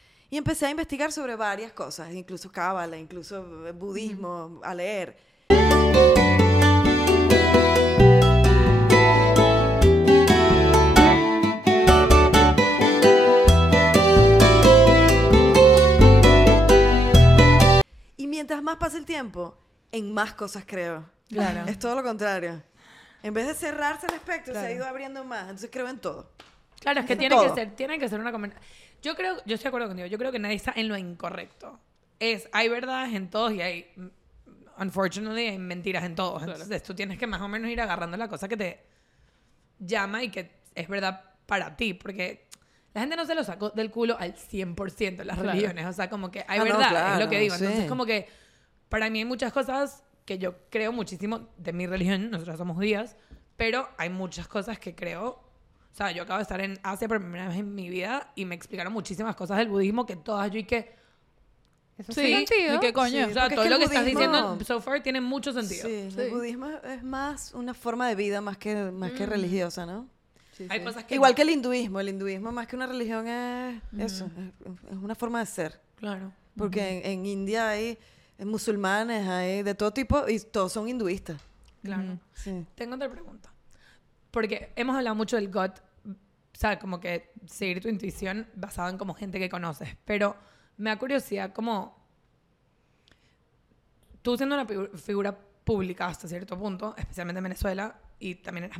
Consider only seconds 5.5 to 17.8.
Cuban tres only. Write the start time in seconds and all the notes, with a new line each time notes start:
Already playing: A4
5.71 D5
6.16 F#4
6.62 D4
7.07 G4
7.30 E4
7.76 B4
8.22 E5
8.44 G3
8.90 A4
9.36 E5
9.82 G4
10.27 E4
10.74 A4
10.96 F#4 A4 D5
11.87 F#4 A4 D5
12.11 F#4 A4 D5
12.34 F#4 A4 D5
13.02 B4
13.48 E5
13.94 G4
14.40 E4
14.63 E4
15.08 G4
15.55 A4
15.77 F#4
16.23 E5
16.69 B4
17.15 E5
17.60 G4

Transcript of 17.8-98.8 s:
Y mientras más pasa el tiempo, en más cosas creo. Claro. Es todo lo contrario. En vez de cerrarse el espectro, se ha Claro. ido abriendo más. Entonces creo en todo. Claro, es que En tiene que ser, tiene que ser una. Yo creo, yo estoy de acuerdo contigo, yo creo que nadie está en lo incorrecto. Es, hay verdades en todos y hay, mm, unfortunately, hay mentiras en todos. Entonces tú tienes que más o menos ir agarrando la cosa que te llama y que es verdad para ti, porque la gente no se lo sacó del culo al 100% las Claro. religiones, o sea, como que hay Ah, no, verdad, es claro, lo que digo. sí. Entonces como que para mí hay muchas cosas que yo creo muchísimo de mi religión, nosotros somos judías, pero hay muchas cosas que creo o sea, yo acabo de estar en Asia por primera vez en mi vida y me explicaron muchísimas cosas del budismo que todas yo y que... Eso Sí, tiene sentido. ¿y qué coño? o sea, es todo que lo el que estás budismo- diciendo so far tiene mucho sentido. Sí, Sí. el budismo es más una forma de vida más que, más que religiosa, ¿no? Sí, Hay sí. cosas que... Igual que el hinduismo. El hinduismo más que una religión es eso. Es, una forma de ser. Claro. Porque en, en India hay musulmanes, hay de todo tipo y todos son hinduistas. Claro. Sí. Tengo otra pregunta. Porque hemos hablado mucho del gut, o sea, como que seguir tu intuición basado en como gente que conoces. Pero me da curiosidad como tú siendo una figu- figura pública hasta cierto punto, especialmente en Venezuela, y también eras